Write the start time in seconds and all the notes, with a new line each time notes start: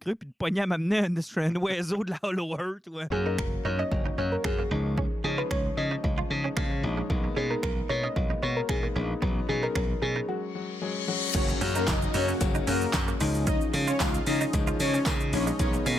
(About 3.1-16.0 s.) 3.12 F#2 F#3 A#3 C#4 F#4 G#4
3.26 D#4 A#4
3.38 F#1 A#4, finger snap, muted clean electric guitar stroke, kick
3.65 F#2 F#3 A#3 C#4 D#4 C#5
3.79 C#4 D#5
3.91 F#1 F#3 A#3 C#4 F#4, muted clean electric guitar stroke, kick
4.06 D#4
4.18 F#2 F#3 A#3 C#4 F#4 C#5
4.32 A#4
4.44 F#2 F#3 A#3 C#4 F#4 G#4, finger snap, muted clean electric guitar stroke, kick
4.59 A#3
4.71 C#2 F3 G#3 C#4 D#4
4.98 C#4, kick
5.24 C#3 F3 G#3 C#4 D#4 G#4, muted clean electric guitar stroke
5.38 F4 B4
5.51 C#2 C#4 C#5, finger snap, kick
5.77 C#3 F3 G#3 C#4 D#4 D#5, muted clean electric guitar stroke
5.91 D#4
6.03 C#2 F3 G#3 C#4 F4, kick
6.18 F4
6.30 C#3 F3 G#3 C#4 D#4, muted clean electric guitar stroke
6.44 C#4
6.57 C#3 F3 G#3 A#3 C#4 F4, finger snap, kick
6.71 muted clean electric guitar stroke
6.83 A#1 F3 G#3 C#4 D#4
6.97 G#3
7.10 B1 G#3 A#3 B3 D#4, kick
7.24 muted clean electric guitar stroke
7.36 B2 G#3 A#3 B3 C#4 D#4 G#4
7.50 D#4 A#4
7.63 B1 A#3 B3 A#4, finger snap, muted clean electric guitar stroke, kick
7.89 B2 G#3 A#3 B3 D#4 C#5
8.03 C#4 D#5
8.16 B1 G#3 A#3 B3 F4, muted clean electric guitar stroke, kick
8.30 D#4
8.42 B2 G#3 A#3 B3 F#4 C#5
8.57 A#4
8.69 B2 G#3 A#3 B3 D#4 G#4, finger snap, muted clean electric guitar stroke, kick
8.83 A#3
8.96 A#1 G#3 A#3 B3 C#4 D#4
9.22 B1 F#3 B3 C#4 D#4, kick
9.48 B2 F#3 B3 C#4 D#4 G#4, muted clean electric guitar stroke
9.63 D#4 A#4
9.75 B1 C#4 A#4, finger snap, kick
10.02 B2 F#3 B3 C#4 D#4 G#4, muted clean electric guitar stroke
10.16 D#4
10.28 F#3 G#3 C#4 F#4, reverse cymbal
10.55 F#3 G#3 C#4 F#4
10.81 F#3 G#3 C#4 G#4
11.08 F#3 G#3 C#4 F#4
11.34 F#1 C#3 F#3 A#3 C#4 F#4 A#4 C#5 F#5, kick, closed hi-hat, crash, tambourine, downlifter, shaker
11.49 muted clean electric guitar stroke, shaker
11.61 F#2 C#3 F#3 A#3 C#4 F#4, open hi-hat, shaker
11.75 A#3 D#4 A#4, shaker
11.87 F#1 C#3 F#3 C#4 D#4 D#5, muted clean electric guitar stroke, kick, snare, clap, closed hi-hat, tambourine, shaker
12.02 shaker
12.14 F#2 C#3 F#3 A#3 C#4 D#4 F#4 C#5, open hi-hat, tambourine, shaker
12.28 C#4, shaker
12.40 F#1 C#3 F#3 A#3 C#4 F#4, muted clean electric guitar stroke, kick, closed hi-hat, tambourine, shaker
12.55 D#4, shaker
12.67 F#2 C#3 F#3 A#3 C#4 F#4 A#4, open hi-hat, tambourine, shaker
12.81 shaker
12.94 F#2 C#3 F#3 A#3 C#4, muted clean electric guitar stroke, kick, snare, clap, closed hi-hat, tambourine, shaker
13.08 A#3, shaker
13.20 C#2 D#3 F3 G#3 C#4 D#4 F4 G#4 D#5, open hi-hat, tambourine, shaker
13.35 shaker
13.47 C#4 D#4 D#5, kick, closed hi-hat, shaker
13.61 shaker
13.73 C#3 D#3 F3 G#3 C#4 F4, muted clean electric guitar stroke, open hi-hat, tambourine, shaker
13.88 C#4 F4 C#5, shaker
14.00 C#2 D#3 F3 G#3 C#4 D#4 F4 F5, kick, snare, clap, closed hi-hat, tambourine, shaker
14.14 shaker
14.26 C#3 D#3 F3 G#3 C#4 D#4 D#5, muted clean electric guitar stroke, open hi-hat, tambourine, shaker
14.41 D#4, shaker
14.53 C#2 D#3 F3 G#3 C#4 D#4, kick, closed hi-hat, tambourine, shaker
14.67 F4, shaker
14.80 C#3 D#3 F3 G#3 C#4 D#4 C#5, muted clean electric guitar stroke, open hi-hat, tambourine, shaker
14.94 C#4, shaker
15.06 C#3 D#3 F3 G#3 A#3 C#4 D#4, kick, snare, clap, closed hi-hat, tambourine, shaker
15.20 muted clean electric guitar stroke, shaker
15.33 A#1 D#3 F3 G#3 C#4 D#4 C#5, open hi-hat, tambourine, shaker
15.47 G#3, shaker
15.59 B1 D#3 G#3 A#3 B3 C#4 D#4 A#4 C#5, kick, closed hi-hat, tambourine, shaker
15.73 muted clean electric guitar stroke, shaker
15.86 B2 D#3 G#3 A#3 B3 C#4 F4, open hi-hat, tambourine, shaker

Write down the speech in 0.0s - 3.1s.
creux puis de pogner à m'amener un, un oiseau de la Hollow Earth ou un